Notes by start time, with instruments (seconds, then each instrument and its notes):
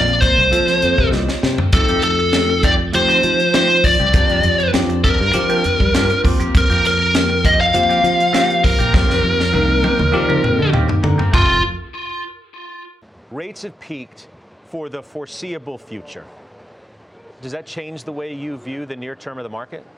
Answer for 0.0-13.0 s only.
Already playing: fingered electric bass A#1, tine electric piano A#3 C4 F4 A#4, lead electric guitar D5
0.08 closed hi-hat
0.21 lead electric guitar C5, kick, closed hi-hat
0.38 fingered electric bass C2
0.51 fingered electric bass F3, tine electric piano A#3 C4 F4 A4, closed hi-hat
0.68 snare, closed hi-hat
0.82 fingered electric bass F2, closed hi-hat
0.98 fingered electric bass C3, kick
1.11 fingered electric bass C2, tine electric piano A#3 C4 F4 G4 D#5, snare
1.28 snare
1.43 fingered electric bass C3, tine electric piano G5, snare
1.58 muted fingered electric bass stroke, floor tom
1.73 fingered electric bass F2, clean electric guitar D#3 A3 C4 G4, tine electric piano A3 C4 D#4 G4, lead electric guitar A4, kick, closed hi-hat
1.88 fingered electric bass F2, clean electric guitar D#3 A3 C4 G4, closed hi-hat
2.02 lead electric guitar A4, muted clean electric guitar stroke, closed hi-hat
2.19 muted clean electric guitar stroke
2.32 tine electric piano A3 C4 D#4 G4, snare, closed hi-hat
2.49 muted clean electric guitar stroke
2.63 clean electric guitar D#3 A3 C4 G4, lead electric guitar D5, kick, closed hi-hat
2.79 muted clean electric guitar stroke
2.92 fingered electric bass F3, tine electric piano A3 C4 D#4 G4, lead electric guitar C5, muted clean electric guitar stroke, closed hi-hat
3.08 clean electric guitar D#3 A3 C4 G4, snare, closed hi-hat
3.23 fingered electric bass F3, muted clean electric guitar stroke, closed hi-hat
3.40 closed hi-hat
3.53 clean electric guitar D#3 A3 C4 G4, tine electric piano A3 C4 D#4 F4, lead electric guitar C5, snare, closed hi-hat
3.69 muted clean electric guitar stroke, closed hi-hat
3.84 lead electric guitar D5, muted clean electric guitar stroke, kick, open hi-hat
4.00 fingered electric bass C2, clean electric guitar A3 C4 G4, closed hi-hat
4.13 fingered electric bass F2, clean electric guitar F3 A#3 D4 G4, tine electric piano C4 D4 F4 G4, kick, closed hi-hat
4.29 clean electric guitar F3 A#3 D4 G4, closed hi-hat
4.43 fingered electric bass F2, closed hi-hat
4.60 muted clean electric guitar stroke, closed hi-hat
4.73 fingered electric bass F2, tine electric piano C4 D4 F4 G4, snare, closed hi-hat
4.89 muted clean electric guitar stroke, closed hi-hat
5.04 clean electric guitar F3 A#3 D4 G4, lead electric guitar A#4, kick, closed hi-hat
5.20 fingered electric bass G2, muted clean electric guitar stroke
5.32 fingered electric bass F3, tine electric piano C4 D4 F4 G4, muted clean electric guitar stroke, closed hi-hat
5.50 clean electric guitar F3 A#3 D4 G4, closed hi-hat
5.64 fingered electric bass F2, muted clean electric guitar stroke, closed hi-hat
5.80 fingered electric bass G3, kick
5.93 fingered electric bass G2, clean electric guitar F3 A#3 D4 G4, tine electric piano C4 D4 F4 A#4, snare, closed hi-hat
6.10 muted clean electric guitar stroke, closed hi-hat
6.23 fingered electric bass F2, tine electric piano A#3 C4 F4 G4, muted clean electric guitar stroke, kick, open hi-hat
6.40 clean electric guitar A#3 C4 G4, muted fingered electric bass stroke, closed hi-hat
6.55 fingered electric bass F2, lead electric guitar A#4, kick, closed hi-hat
6.70 fingered electric bass F2, clean electric guitar F3 A#3 C4 G4, closed hi-hat
6.84 lead electric guitar A#4, muted clean electric guitar stroke, snare, closed hi-hat
7.00 muted clean electric guitar stroke
7.14 tine electric piano A#3 C4 F4 G4, snare, closed hi-hat
7.29 muted clean electric guitar stroke
7.44 clean electric guitar F3 A#3 C4 G4, lead electric guitar D#5, kick, closed hi-hat
7.59 lead electric guitar F5, muted clean electric guitar stroke
7.74 fingered electric bass F3, tine electric piano A#3 C4 F4 G4, muted clean electric guitar stroke, closed hi-hat
7.89 clean electric guitar F3 A#3 C4 G4, closed hi-hat
8.03 fingered electric bass F3, muted clean electric guitar stroke, closed hi-hat
8.20 closed hi-hat
8.32 clean electric guitar F3 A#3 C4 G4, tine electric piano A#3 C4 F4 G4, snare, closed hi-hat
8.49 muted clean electric guitar stroke, closed hi-hat
8.63 lead electric guitar A#4, muted clean electric guitar stroke, kick, open hi-hat
8.79 fingered electric bass A#1, clean electric guitar A#3 C4 G4, closed hi-hat
8.93 fingered electric bass F2, clean electric guitar D#3 A#3 C4 G4, tine electric piano A#3 C4 D#4 G4, kick, snare
9.09 clean electric guitar D#3 A#3 C4 G4, snare
9.23 fingered electric bass F2, muted clean electric guitar stroke
9.39 muted clean electric guitar stroke, snare
9.53 fingered electric bass C2, tine electric piano A#3 C4 D#4 A#4, high tom
9.69 muted clean electric guitar stroke
9.83 clean electric guitar D#3 A#3 C4 G4, tine electric piano D#5, high tom
9.99 fingered electric bass D#2, muted clean electric guitar stroke, mid tom
10.12 fingered electric bass F3, tine electric piano A#3 C4 D#4 G4 D5, muted clean electric guitar stroke
10.29 clean electric guitar D#3 A#3 C4 G4, mid tom
10.43 fingered electric bass F2, tine electric piano D#5, muted clean electric guitar stroke, mid tom
10.59 fingered electric bass D3
10.72 fingered electric bass D#2, clean electric guitar D#3 A#3 C4 G4, tine electric piano A#3 C4 D#4 G4 F5, mid tom
10.88 tine electric piano G5, muted clean electric guitar stroke, floor tom
11.03 fingered electric bass D3, tine electric piano A#5, muted clean electric guitar stroke, floor tom
11.18 clean electric guitar A#3 C4 G4, muted fingered electric bass stroke, floor tom
11.31 fingered electric bass F1, clean electric guitar A3 C4 F4, tine electric piano A3 C4 F4 A4, lead electric guitar F4, kick, floor tom, splash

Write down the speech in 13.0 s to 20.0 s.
rates have peaked for the foreseeable future? Does that change the way you view the near term of the market?